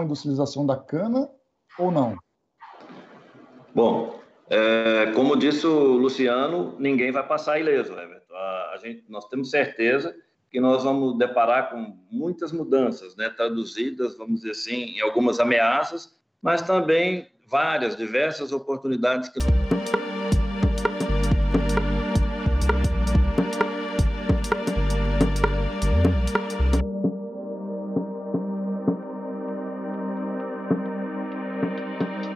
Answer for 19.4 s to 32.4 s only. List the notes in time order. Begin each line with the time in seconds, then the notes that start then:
Already playing: G3 C4 A#4 D5
19.40 closed hi-hat
19.48 C2, kick
19.66 A#3
19.71 low bongo
19.87 closed hi-hat
19.94 D4, cross-stick
20.32 G1, kick, closed hi-hat
20.63 kick, low bongo
20.78 closed hi-hat
20.85 cross-stick
21.00 closed hi-hat, low bongo
21.09 G1
21.23 closed hi-hat
21.31 kick
21.54 low bongo
21.69 closed hi-hat
21.77 cross-stick
22.15 G1, kick, closed hi-hat
22.46 C2, kick
22.61 C2, closed hi-hat
22.69 cross-stick
22.84 kick, closed hi-hat
22.93 A#1
23.07 closed hi-hat
23.15 C2, kick
23.38 low bongo
23.53 closed hi-hat
23.61 cross-stick
23.98 G1, kick, closed hi-hat
24.29 kick, low bongo
24.44 closed hi-hat
24.52 cross-stick
24.67 closed hi-hat, low bongo
24.76 G1
24.90 closed hi-hat
25.21 closed hi-hat, low bongo
25.36 closed hi-hat
25.44 cross-stick
25.82 G1, closed hi-hat
25.90 F2
26.05 low bongo
26.13 A#1
26.27 closed hi-hat
26.35 cross-stick
26.50 closed hi-hat
26.59 C2
26.73 closed hi-hat, low bongo
27.04 low bongo
27.19 closed hi-hat
27.28 C4
27.38 D#4
27.65 closed hi-hat
27.96 low bongo
28.11 closed hi-hat
28.34 closed hi-hat, low bongo
28.57 closed hi-hat
28.88 low bongo
29.02 closed hi-hat
29.48 closed hi-hat
29.94 closed hi-hat
30.17 closed hi-hat
30.40 closed hi-hat
30.71 low bongo
30.86 closed hi-hat
31.32 closed hi-hat
31.63 low bongo
31.78 closed hi-hat
32.00 closed hi-hat, low bongo
32.23 closed hi-hat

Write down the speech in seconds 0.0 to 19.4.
industrialização da cana ou não? Bom, é, como disse o Luciano, ninguém vai passar ileso, Everton. A, a, gente, nós temos certeza que nós vamos deparar com muitas mudanças, né, traduzidas, vamos dizer assim, em algumas ameaças, mas também várias, diversas oportunidades que